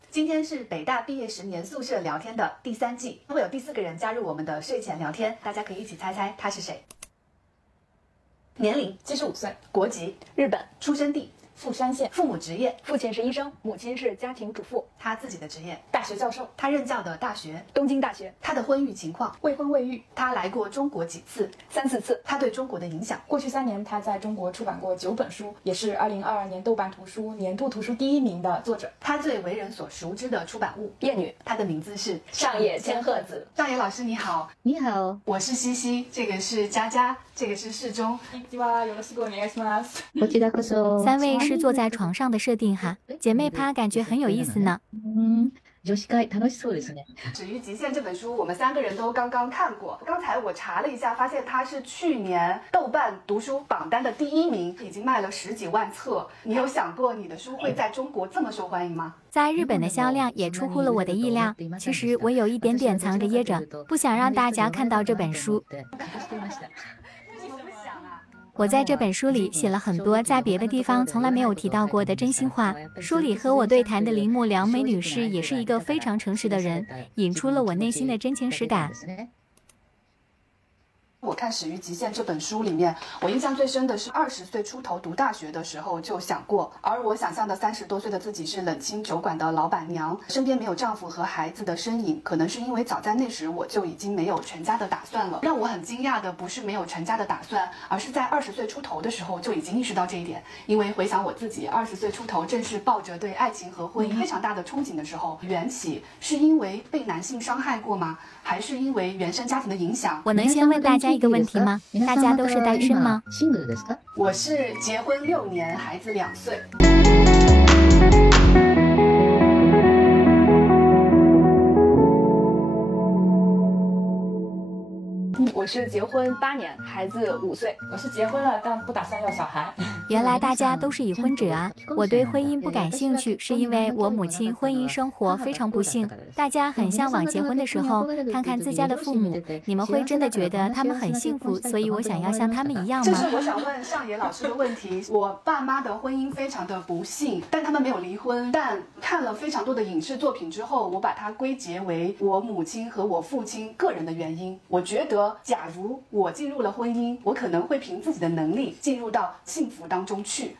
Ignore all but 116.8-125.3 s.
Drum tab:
HH |x--x--xxxx--x--x--x--x--|------------------------|------------------------|------------------------|
CP |------------x--------x--|------------------------|------------------------|------------------------|

HH |------------------------|
CP |------------------------|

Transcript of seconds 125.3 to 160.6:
我是结婚八年，孩子五岁。我是结婚了，但不打算要小孩。原来大家都是已婚者啊！我对婚姻不感兴趣，是因为我母亲婚姻生活非常不幸。大家很向往结婚的时候，看看自家的父母，你们会真的觉得他们很幸福，所以我想要像他们一样这吗？是我想问上野老师的问题。我爸妈的婚姻非常的不幸，但他们没有离婚。但看了非 常多的影视作品之后，我把它归结为我母亲和我父亲个人的原因。我觉得，假如我进入了婚姻，我可能会凭自己的能力进入到幸福当中去。